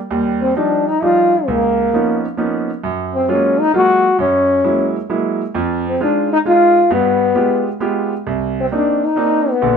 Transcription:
0.11 D#2 G3
0.42 C4
0.56 F3 G3 D4 D#4
0.87 D#4
1.02 F3 G3 D4 D#4 F4
1.48 C#2 A#3
1.93 F3 A#3 B3 C#4 D#4
2.37 F3 A#3 B3 C#4 D#4
2.84 F#2
3.15 C4
3.28 F#3 G#3 A#3 C#4 F4
3.60 D#4
3.74 F#3 G#3 A#3 F4 F#4
4.19 F#2 C#4
4.64 F#3 G#3 A#3 E4
5.10 F#3 G#3 A#3 E4
5.55 F2 F3
5.88 C4
6.00 G#3 D4 D#4 F4
6.33 D#4
6.45 G#3 D#4 F4
6.91 G2 B3
7.35 G#3 B3 F4 G4
7.80 G#3 B3 F4 G4
8.27 C2
8.60 C4
8.72 A#3 C4 D4 D#4
8.76 D4
9.05 D#4
9.16 A#3 C4 D4 D#4
9.50 B3
9.62 A#1 D3

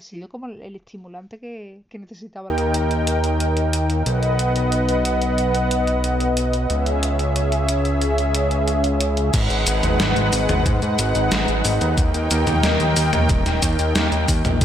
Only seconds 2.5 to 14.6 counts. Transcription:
Already playing: D#2 D#3 D#4 A#4 G5
2.58 closed hi-hat
2.74 closed hi-hat
2.91 closed hi-hat
3.07 closed hi-hat
3.24 closed hi-hat
3.40 closed hi-hat
3.57 closed hi-hat
3.73 closed hi-hat
3.90 closed hi-hat
4.06 B1 B3 B4 D#5 F#5, closed hi-hat
4.23 closed hi-hat
4.39 closed hi-hat
4.56 closed hi-hat
4.72 closed hi-hat
4.89 closed hi-hat
5.05 closed hi-hat
5.22 closed hi-hat
5.38 closed hi-hat
5.55 closed hi-hat
5.71 closed hi-hat
5.87 closed hi-hat
6.04 closed hi-hat
6.20 closed hi-hat
6.37 closed hi-hat
6.53 closed hi-hat
6.70 C#2 C#3 C#4 G#4 E5, closed hi-hat
6.86 closed hi-hat
7.03 closed hi-hat
7.19 closed hi-hat
7.36 closed hi-hat
7.52 closed hi-hat
7.69 closed hi-hat
7.85 closed hi-hat
8.02 closed hi-hat
8.18 closed hi-hat
8.35 closed hi-hat
8.51 closed hi-hat
8.68 closed hi-hat
8.84 closed hi-hat
9.01 closed hi-hat
9.17 closed hi-hat
9.33 G#1 G#3 D#4 B4 F#5, kick, closed hi-hat, crash, shaker
9.50 G#1, closed hi-hat, shaker
9.67 G#1, closed hi-hat, shaker
9.83 G#1, closed hi-hat, mid tom, shaker
10.00 G#1, snare, closed hi-hat, shaker
10.16 G#1, closed hi-hat, shaker
10.33 G#1, open hi-hat, shaker
10.49 G#1, closed hi-hat, mid tom, shaker
10.66 G#2, kick, closed hi-hat, shaker
10.82 G#2, closed hi-hat, shaker
10.99 G#1, closed hi-hat, shaker
11.15 G#1, closed hi-hat, shaker
11.32 G#1, snare, closed hi-hat, shaker
11.48 G#1, closed hi-hat, shaker
11.65 G#1, open hi-hat, shaker
11.81 D#2, closed hi-hat, shaker
11.97 D#2 D#3 A#4 G5, kick, closed hi-hat, shaker
12.14 D#2, closed hi-hat, shaker
12.31 D#2, closed hi-hat, shaker
12.47 D#2, closed hi-hat, mid tom, shaker
12.63 D#2, snare, closed hi-hat, shaker
12.80 D#2, closed hi-hat, shaker
12.96 D#2, open hi-hat, shaker
13.13 D#2, closed hi-hat, mid tom, shaker
13.29 D#1, kick, closed hi-hat, shaker
13.46 D#1, snare, closed hi-hat, shaker
13.62 D#2, kick, closed hi-hat, shaker
13.79 D#2, closed hi-hat, shaker
13.95 D#2, snare, closed hi-hat, shaker
14.12 D#2, closed hi-hat, shaker
14.28 D#2, kick, open hi-hat, shaker
14.45 A#1, closed hi-hat, mid tom, shaker
14.61 B1 B3 B4 D#5 F#5, kick, closed hi-hat, shaker

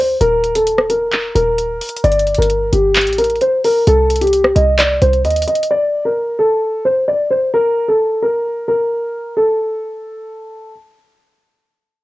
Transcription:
Already playing: D2 C5
0.21 D#1 A#4, closed hi-hat
0.44 closed hi-hat
0.55 A4, closed hi-hat
0.67 closed hi-hat
0.78 cross-stick
0.90 A#4, closed hi-hat
1.12 clap, closed hi-hat
1.35 D#1 A#4, closed hi-hat
1.58 closed hi-hat
1.81 closed hi-hat, open hi-hat
1.89 closed hi-hat
1.96 closed hi-hat
2.04 G1 D5, closed hi-hat
2.12 closed hi-hat
2.19 closed hi-hat
2.27 closed hi-hat
2.35 G1 A#4, closed hi-hat
2.42 closed hi-hat
2.50 closed hi-hat
2.73 G1 G4, closed hi-hat
2.96 clap, closed hi-hat
3.01 closed hi-hat
3.07 A1, closed hi-hat
3.13 closed hi-hat
3.19 A#4, closed hi-hat
3.24 closed hi-hat
3.30 closed hi-hat
3.36 closed hi-hat
3.41 C5, closed hi-hat
3.65 A#4, open hi-hat
3.87 C2 A4, closed hi-hat
4.10 closed hi-hat
4.16 closed hi-hat
4.21 G4, closed hi-hat
4.27 closed hi-hat
4.33 closed hi-hat
4.44 cross-stick
4.56 C2 D#5, closed hi-hat
4.79 D5, clap, closed hi-hat
5.02 C2 C5, closed hi-hat
5.13 closed hi-hat
5.25 D#2 D#5, closed hi-hat
5.30 closed hi-hat
5.36 closed hi-hat
5.42 closed hi-hat
5.47 D#5, closed hi-hat
5.55 closed hi-hat
5.63 closed hi-hat
5.71 D5
6.05 A#4
6.39 A4
6.85 C5
7.08 D5
7.31 C5
7.54 A#4
7.88 A4
8.22 A#4
8.68 A#4
9.37 A4

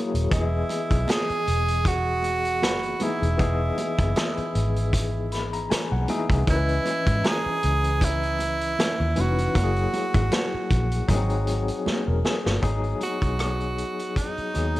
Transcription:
Already playing: F#3 A#3 E4 G#4 G#5
0.14 D#1, closed hi-hat
0.30 E1 E3 B3 E4 G#4 D#5, kick, closed hi-hat, muted conga
0.69 closed hi-hat, muted conga
0.91 B1, kick, closed hi-hat
1.08 G#4, snare, closed hi-hat, high conga
1.30 muted fingered electric bass stroke, closed hi-hat
1.47 E1, closed hi-hat
1.68 closed hi-hat
1.85 F#4, kick, closed hi-hat
2.23 closed hi-hat, muted conga
2.45 closed hi-hat
2.62 F#1 B5, snare, closed hi-hat, high conga
2.83 closed hi-hat
2.99 E3 B3 D#4 E4 G#4, closed hi-hat, high conga
3.22 E1, closed hi-hat
3.37 E1 E3 B3 G#4 D#5, kick, closed hi-hat, muted conga
3.78 closed hi-hat, muted conga
3.99 F#1, kick, closed hi-hat
4.16 D#6, snare, closed hi-hat, high conga
4.37 muted fingered electric bass stroke, closed hi-hat
4.55 G#1, closed hi-hat
4.76 closed hi-hat
4.93 kick, closed hi-hat
5.32 B5, snare, closed hi-hat
5.53 A#5, closed hi-hat
5.70 G#5, muted fingered electric bass stroke, snare, closed hi-hat, high conga
5.92 B1 F#5
6.08 E3 B3 D#4 G#4 E5 G#5, closed hi-hat, high conga
6.30 C2, kick, closed hi-hat
6.47 C#2 E3 C#4 E4 A#4 D#5, kick, closed hi-hat, muted conga
6.56 B4
6.69 closed hi-hat
6.86 closed hi-hat, muted conga
7.07 G#2, kick, closed hi-hat
7.24 G#4 A#5, snare, closed hi-hat, high conga
7.46 muted fingered electric bass stroke
7.63 C#2, closed hi-hat
7.84 closed hi-hat
8.01 E4, kick, closed hi-hat
8.23 closed hi-hat
8.39 closed hi-hat, muted conga
8.61 closed hi-hat
8.79 snare, closed hi-hat, high conga
9.00 D#2
9.16 F1 E3 C#4 D#4 B4, closed hi-hat, high conga
9.21 F#4
9.38 closed hi-hat
9.55 F#1 F#3 A#3 E4 F#4, kick, closed hi-hat, muted conga
9.64 G#4
9.76 closed hi-hat
9.94 closed hi-hat, muted conga
10.14 G#1, kick, closed hi-hat
10.32 snare, closed hi-hat, high conga
10.54 muted fingered electric bass stroke
10.71 A#1, kick, closed hi-hat
10.92 closed hi-hat
11.08 G#1 F#3 A#3 D#4 G#4, kick, closed hi-hat, low conga
11.15 C4
11.30 closed hi-hat
11.47 closed hi-hat
11.68 closed hi-hat
11.86 muted fingered electric bass stroke, snare, high conga
12.07 E1 A#4
12.25 G#4, snare, high conga
12.45 G1 F#4, snare
12.61 G#1 F#3 B3 D#4 G#4 G#5, kick, closed hi-hat, muted conga
12.84 closed hi-hat
13.01 F#4, closed hi-hat, muted conga
13.22 B1, kick, closed hi-hat
13.39 cross-stick, closed hi-hat, high conga
13.60 closed hi-hat
13.78 closed hi-hat
13.99 closed hi-hat
14.16 D#4, kick, closed hi-hat
14.38 muted fingered electric bass stroke, closed hi-hat
14.54 D#2 F#3 B3 D#4 G#4 A#5, cross-stick, closed hi-hat, muted conga
14.76 closed hi-hat

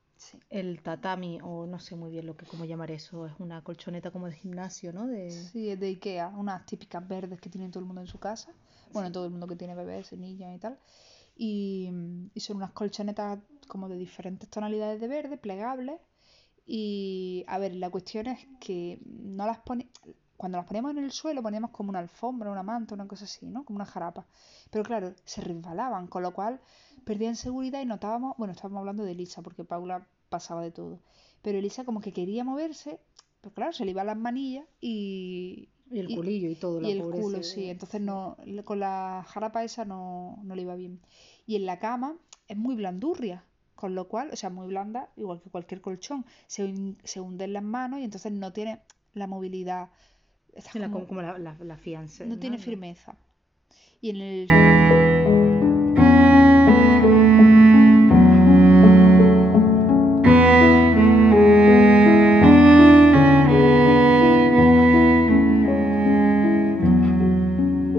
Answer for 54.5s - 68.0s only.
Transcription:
Already playing: E2 E3 D4
54.52 G#3
54.91 B4
55.26 G#3
55.62 D4
55.97 E2 C#4
56.32 C#4
56.67 A3 B3
57.03 A3 A4
57.39 A3
57.73 C#4
58.08 E2 F#3
58.46 C#4
58.83 A3
59.19 A4
59.54 A3
59.89 C#4
60.24 E2 B3
60.61 E4
60.96 A3 B3
61.31 G#3 G#4
61.67 B3
62.06 E4
62.41 E2 D4
62.78 E4
63.13 D3 C#4
63.47 B3 G#4
63.86 D4
64.21 E4
64.54 E2 B3
64.94 E4
65.28 A3 C#4
65.64 G#3
65.68 C#5
66.05 C#4
66.44 E4
66.81 E2 F#3
67.20 F#4
67.58 C#4
67.95 A4

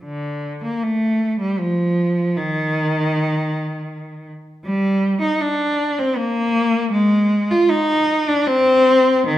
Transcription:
0.04 D3
0.64 A#3
0.83 A3
1.40 G3
1.59 F3
2.37 D#3
4.65 G3
5.22 D#4
5.41 D4
5.99 C4
6.17 A#3
6.92 G#3
7.51 F4
7.69 D#4
8.28 D4
8.47 C4
9.28 D#3

